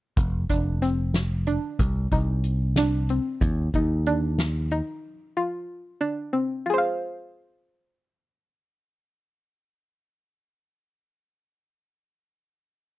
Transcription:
0.17 0.44 F1 medium
0.17 kick loud
0.17 closed hi-hat medium
0.49 1.56 F1 medium
0.49 0.69 D4 medium
0.49 kick medium
0.49 snare soft
0.49 closed hi-hat medium
0.82 1.20 C4 medium
0.82 snare soft
0.82 closed hi-hat medium
1.14 snare loud
1.14 closed hi-hat medium
1.47 1.85 D4 medium
1.47 closed hi-hat medium
1.79 2.06 C2 medium
1.79 kick loud
1.79 closed hi-hat medium
2.11 3.18 C2 medium
2.11 2.50 D#4 medium
2.11 kick medium
2.11 closed hi-hat medium
2.44 closed hi-hat medium
2.76 2.96 D4 medium
2.76 snare loud
2.76 closed hi-hat medium
3.09 3.29 C4 medium
3.09 closed hi-hat medium
3.41 3.68 D#2 medium
3.41 kick loud
3.41 closed hi-hat medium
3.74 4.80 D#2 medium
3.74 3.94 D#4 medium
3.74 kick medium
3.74 closed hi-hat soft
4.06 4.45 D4 medium
4.06 closed hi-hat medium
4.38 snare loud
4.38 closed hi-hat medium
4.71 5.10 D#4 medium
4.71 closed hi-hat medium
5.37 5.75 F4 medium
6.01 6.20 D4 medium
6.33 6.52 C4 medium
6.66 10.49 F4 medium
6.66 10.52 G#4 medium
6.74 10.56 C5 medium
6.78 10.61 F5 medium

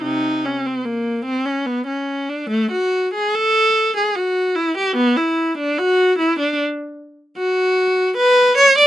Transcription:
0.02 0.40 C3 medium
0.02 0.42 D#4 medium
0.45 0.65 C#4 medium
0.66 0.86 C4 medium
0.85 1.26 A#3 medium
1.25 1.45 C4 medium
1.46 1.66 C#4 medium
1.66 1.86 B3 medium
1.87 2.28 C#4 medium
2.29 2.50 D4 medium
2.50 2.71 A3 medium
2.71 3.13 F#4 medium
3.14 3.34 G#4 medium
3.35 3.96 A4 loud
3.97 4.16 G#4 medium
4.16 4.56 F#4 medium
4.55 4.76 E4 medium
4.78 4.97 G4 medium
4.96 5.17 B3 medium
5.16 5.58 E4 medium
5.58 5.78 D4 medium
5.78 6.18 F#4 loud
6.19 6.38 E4 medium
6.39 6.58 D4 medium
7.37 8.13 F#4 loud
8.17 8.58 B4 loud
8.57 8.77 C#5 loud
8.78 8.86 D5 loud

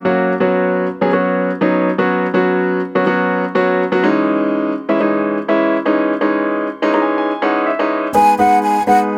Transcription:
0.05 0.32 F#3 medium
0.05 0.32 A#3 medium
0.05 0.32 C#4 medium
0.05 0.32 F#4 loud
0.40 0.86 F#3 medium
0.40 0.86 B3 medium
0.40 0.86 C#4 medium
0.40 0.86 F#4 medium
1.01 1.10 F#3 medium
1.01 1.10 B3 medium
1.01 1.10 C#4 medium
1.01 1.10 G#4 loud
1.13 1.50 F#3 medium
1.13 1.50 B3 medium
1.13 1.50 C#4 medium
1.13 1.50 F#4 loud
1.61 1.89 F#3 loud
1.61 1.89 B3 medium
1.61 1.89 C#4 medium
1.61 1.89 D#4 loud
1.98 2.25 F#3 medium
1.98 2.25 B3 medium
1.98 2.26 C#4 medium
1.98 2.26 F#4 loud
2.34 2.79 F#3 medium
2.34 2.79 B3 medium
2.34 2.79 C#4 medium
2.34 2.80 F#4 loud
2.95 3.04 F#3 medium
2.95 3.04 B3 medium
2.95 3.04 C#4 medium
2.95 3.04 F#4 loud
3.06 3.43 F#3 medium
3.06 3.43 B3 medium
3.06 3.44 C#4 medium
3.06 3.44 F#4 loud
3.55 3.82 F#3 medium
3.55 3.82 B3 medium
3.55 3.82 C#4 medium
3.55 3.82 F#4 loud
3.92 4.03 F#3 loud
3.92 4.03 B3 medium
3.92 4.02 C#4 medium
3.92 4.04 F#4 loud
4.03 4.71 E3 loud
4.03 4.71 G#3 medium
4.03 4.72 C#4 medium
4.03 4.72 D#4 loud
4.89 4.97 E3 medium
4.89 4.97 G#3 medium
4.89 4.97 C#4 medium
4.89 4.98 E4 loud
5.00 5.37 E3 medium
5.00 5.37 G#3 medium
5.00 5.37 C#4 medium
5.00 5.37 D#4 loud
5.48 5.76 E3 medium
5.48 5.76 G#3 medium
5.48 5.76 C#4 medium
5.48 5.76 E4 loud
5.85 6.12 E3 medium
5.85 6.13 G#3 medium
5.85 6.13 C#4 medium
5.85 6.13 D#4 loud
6.21 6.66 E3 medium
6.21 6.66 G#3 medium
6.21 6.67 C#4 medium
6.21 6.67 D#4 loud
6.82 6.91 E3 medium
6.82 6.91 G#3 medium
6.82 6.91 C#4 medium
6.82 6.91 D#4 loud
6.93 7.30 E3 medium
6.93 7.30 G#3 medium
6.93 7.31 C#4 medium
6.93 7.31 D#4 loud
6.93 7.01 A#5 medium
7.02 7.16 G#5 medium
7.18 7.40 G#5 medium
7.42 7.69 E3 medium
7.42 7.69 G#3 medium
7.42 7.69 C#4 medium
7.42 7.70 D#4 loud
7.42 7.65 F#5 medium
7.66 8.11 E5 medium
7.79 8.06 E3 medium
7.79 8.06 G#3 medium
7.79 8.06 C#4 medium
7.79 8.06 D#4 loud
8.14 8.33 G#3 medium
8.14 8.33 B3 medium
8.14 8.33 D#4 medium
8.14 8.33 G#4 medium
8.14 8.33 B4 medium
8.14 8.35 G#5 loud
8.39 8.76 G#3 medium
8.39 8.76 B3 medium
8.39 8.76 D#4 medium
8.39 8.76 G#4 medium
8.39 8.76 B4 medium
8.39 8.59 F#5 medium
8.63 8.83 G#5 medium
8.87 9.17 G#3 medium
8.87 9.17 B3 medium
8.87 9.17 D#4 medium
8.87 9.17 G#4 medium
8.87 9.17 B4 medium
8.87 8.98 F#5 medium

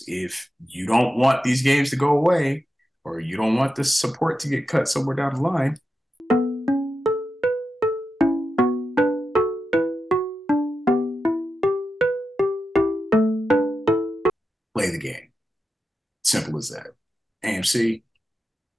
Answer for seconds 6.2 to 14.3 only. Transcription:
6.20 6.30 E4 medium
6.20 6.30 D5 medium
6.30 7.83 B3 medium
6.30 7.05 A4 medium
6.68 8.20 C#4 medium
7.06 7.81 A4 medium
7.44 8.59 B4 medium
7.82 8.59 A4 medium
8.21 8.59 C#4 medium
8.21 8.60 E4 medium
8.58 10.11 B3 medium
8.58 8.76 F#4 medium
8.97 10.48 D4 medium
8.97 9.37 B4 medium
9.35 10.10 F#4 medium
9.35 9.74 A4 medium
9.73 10.13 E4 medium
9.73 10.87 B4 medium
10.11 10.89 F#4 medium
10.49 10.87 D4 medium
10.87 12.39 B3 medium
10.87 11.62 G4 medium
11.25 12.75 E4 medium
11.63 12.38 G4 medium
12.01 13.14 B4 medium
12.39 12.74 G4 medium
12.76 13.14 E4 medium
12.76 13.14 G4 medium
13.12 13.88 A3 medium
13.12 13.29 A4 medium
13.50 13.88 D4 medium
13.50 13.89 B4 medium
13.88 14.30 E4 medium
13.88 14.25 A4 medium
14.25 14.30 F#4 medium
14.25 14.30 A4 medium

